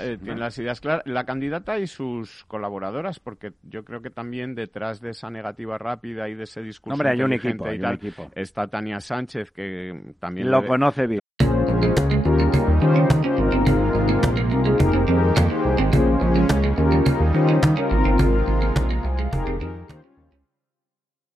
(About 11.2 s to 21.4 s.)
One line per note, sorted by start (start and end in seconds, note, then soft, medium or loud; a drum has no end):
11.40 11.63 A#1 loud
11.40 12.24 C#3 medium
11.40 12.24 G#3 medium
11.40 19.85 A#3 medium
11.40 11.49 A#3 medium
11.40 11.94 C#4 medium
11.40 12.24 C#4 medium
11.40 11.94 F4 medium
11.40 11.94 G#4 medium
11.40 11.95 C5 medium
11.40 cajon bass medium
11.68 11.92 A#1 loud
11.68 muted clean electric guitar stroke soft
11.68 cajon slap soft
11.83 11.92 G#3 medium
11.83 cajon slap soft
11.97 12.20 C#2 loud
11.97 cajon bass loud
11.97 cajon slap medium
11.97 cajon slap loud
12.11 12.20 G#3 medium
12.11 cajon slap soft
12.25 12.48 D#2 loud
12.25 13.37 C#3 medium
12.25 13.37 G3 medium
12.25 12.70 C#4 medium
12.25 13.37 D#4 medium
12.25 12.70 F4 medium
12.25 12.71 G4 medium
12.25 12.71 A#4 loud
12.25 muted clean electric guitar stroke soft
12.25 cajon slap soft
12.40 12.49 G3 medium
12.40 cajon slap soft
12.54 12.63 A#3 medium
12.54 cajon bass loud
12.68 12.79 D#2 loud
12.81 13.05 D#3 loud
12.81 13.09 C#4 medium
12.81 13.09 F4 medium
12.81 13.09 G4 medium
12.81 13.09 C5 loud
12.81 muted clean electric guitar stroke soft
12.81 cajon slap soft
12.96 13.05 C#4 medium
12.96 cajon slap soft
13.10 13.22 D#3 loud
13.10 cajon bass loud
13.10 cajon slap loud
13.24 13.38 C#4 medium
13.24 13.33 C#4 medium
13.24 13.38 F4 medium
13.24 13.38 G4 medium
13.24 13.39 C5 medium
13.38 13.50 G#1 loud
13.38 14.78 C3 medium
13.38 14.78 G#3 medium
13.38 14.29 C4 medium
13.38 14.29 D#4 medium
13.38 14.79 F4 medium
13.38 14.29 F4 medium
13.38 14.29 A#4 loud
13.38 muted clean electric guitar stroke soft
13.52 13.64 G1 medium
13.52 13.61 C4 medium
13.52 cajon slap soft
13.66 13.90 G#1 loud
13.66 13.76 G#3 medium
13.66 cajon bass medium
13.95 14.18 G#1 loud
13.95 muted clean electric guitar stroke soft
13.95 cajon slap soft
14.09 14.18 A#3 medium
14.09 cajon slap soft
14.23 14.53 A#1 loud
14.23 cajon bass loud
14.23 cajon slap medium
14.23 cajon slap loud
14.37 14.46 A#3 medium
14.37 cajon slap soft
14.51 14.75 C2 medium
14.51 14.60 C4 medium
14.51 14.61 D#4 medium
14.51 14.61 F4 medium
14.51 14.61 A#4 medium
14.51 muted clean electric guitar stroke soft
14.51 cajon slap soft
14.65 14.75 G#3 medium
14.65 14.79 C4 medium
14.65 14.78 D#4 medium
14.65 14.79 F4 medium
14.65 14.79 G#4 medium
14.65 cajon slap soft
14.79 14.92 F1 loud
14.79 15.92 D#3 medium
14.79 16.76 G#3 medium
14.79 15.02 D#4 medium
14.79 15.02 G4 medium
14.79 15.92 G4 medium
14.79 15.02 G#4 medium
14.79 15.03 A#4 loud
14.79 muted clean electric guitar stroke soft
14.79 cajon bass loud
14.93 15.05 F1 medium
14.93 15.03 C4 medium
14.93 cajon slap soft
15.07 15.31 F2 loud
15.07 15.17 C4 medium
15.07 15.35 D#4 medium
15.07 15.35 G4 medium
15.07 15.35 G#4 medium
15.07 15.35 A#4 loud
15.07 cajon slap soft
15.23 cajon slap soft
15.36 15.48 F2 loud
15.36 15.45 A#3 loud
15.36 cajon bass loud
15.36 cajon slap medium
15.36 cajon slap loud
15.50 15.77 D#4 medium
15.50 15.78 G4 medium
15.50 15.78 G#4 medium
15.50 15.78 C5 medium
15.50 muted clean electric guitar stroke soft
15.65 15.76 C2 loud
15.78 15.91 G#1 medium
15.78 15.88 C4 medium
15.78 cajon slap soft
15.92 16.16 A#1 loud
15.92 16.77 C#3 medium
15.92 16.02 A#3 medium
15.92 16.47 C#4 medium
15.92 16.77 C#4 medium
15.92 16.47 F4 medium
15.92 16.47 G#4 medium
15.92 16.47 C5 medium
15.92 cajon bass loud
16.21 16.45 A#1 loud
16.21 muted clean electric guitar stroke soft
16.21 cajon slap soft
16.36 16.45 G#3 medium
16.36 cajon slap soft
16.49 16.73 C#2 loud
16.49 cajon bass loud
16.49 cajon slap medium
16.49 cajon slap loud
16.64 16.73 G#3 medium
16.64 cajon slap soft
16.78 17.01 D#2 medium
16.78 17.90 C#3 medium
16.78 17.90 G3 medium
16.78 17.23 C#4 medium
16.78 17.90 D#4 medium
16.78 17.23 F4 medium
16.78 17.23 G4 medium
16.78 17.24 A#4 loud
16.78 muted clean electric guitar stroke soft
16.78 cajon slap soft
16.92 17.01 G3 medium
16.92 cajon slap soft
17.06 17.15 A#3 medium
17.06 cajon bass loud
17.20 17.32 D#2 loud
17.34 17.58 D#3 medium
17.34 17.61 C#4 medium
17.34 17.62 F4 medium
17.34 17.62 G4 medium
17.34 17.62 C5 medium
17.34 muted clean electric guitar stroke soft
17.34 cajon slap soft
17.49 17.58 C#4 medium
17.49 cajon slap soft
17.63 17.75 D#3 loud
17.63 cajon bass loud
17.63 cajon slap medium
17.63 cajon slap loud
17.77 17.86 C#4 medium
17.77 17.91 C#4 medium
17.77 17.91 F4 medium
17.77 17.92 G4 medium
17.77 17.91 A#4 loud
17.91 18.03 G#1 loud
17.91 19.31 C3 medium
17.91 19.87 G#3 medium
17.91 17.98 A#3 medium
17.91 18.82 D#4 medium
17.91 19.31 F4 medium
17.91 18.82 F4 medium
17.91 18.77 A#4 loud
17.91 muted clean electric guitar stroke soft
17.98 18.85 C4 medium
18.05 18.17 G1 medium
18.05 18.14 C4 medium
18.05 cajon slap soft
18.19 18.43 G#1 loud
18.19 18.29 G#3 medium
18.19 cajon bass medium
18.33 cajon slap soft
18.48 18.71 G#1 medium
18.48 muted clean electric guitar stroke soft
18.48 cajon slap soft
18.62 18.71 A#3 medium
18.62 cajon slap soft
18.76 18.99 A#1 loud
18.76 19.03 A#5 medium
18.76 cajon bass loud
18.76 cajon slap medium
18.76 cajon slap loud
18.91 18.99 A#3 medium
19.04 19.27 C2 medium
19.04 19.18 C5 medium
19.04 19.18 G#5 medium
19.04 muted clean electric guitar stroke soft
19.04 cajon slap soft
19.19 19.28 G#3 medium
19.19 19.32 G#4 medium
19.19 19.46 F5 medium
19.19 cajon slap soft
19.32 19.44 F1 loud
19.32 19.89 D#3 medium
19.32 19.55 D#4 medium
19.32 19.89 G4 medium
19.32 19.55 G4 medium
19.32 19.55 G#4 medium
19.32 19.56 A#4 loud
19.32 muted clean electric guitar stroke soft
19.32 cajon bass loud
19.47 19.62 F1 medium
19.47 19.56 C4 medium
19.61 19.84 F2 loud
19.61 19.70 C4 medium
19.61 19.88 D#4 medium
19.61 19.88 G4 medium
19.61 19.88 G#4 medium
19.61 19.88 A#4 loud
19.61 cajon slap soft
19.76 cajon slap soft
19.89 20.45 C#3 medium
19.89 20.01 D#3 loud
19.89 20.45 G3 medium
19.89 19.99 A#3 medium
19.89 20.45 C4 medium
19.89 20.00 C#4 medium
19.89 20.45 F4 medium
19.89 20.01 F4 medium
19.89 20.01 G4 medium
19.89 20.01 C5 loud
19.89 cajon bass loud
19.89 cajon slap medium
19.89 cajon slap loud
20.03 20.30 C#4 medium
20.03 20.30 F4 medium
20.03 20.31 G4 medium
20.03 20.31 C#5 medium
20.03 muted clean electric guitar stroke soft
20.17 20.29 D#2 loud
20.32 20.43 C#2 medium
20.32 20.41 C#4 medium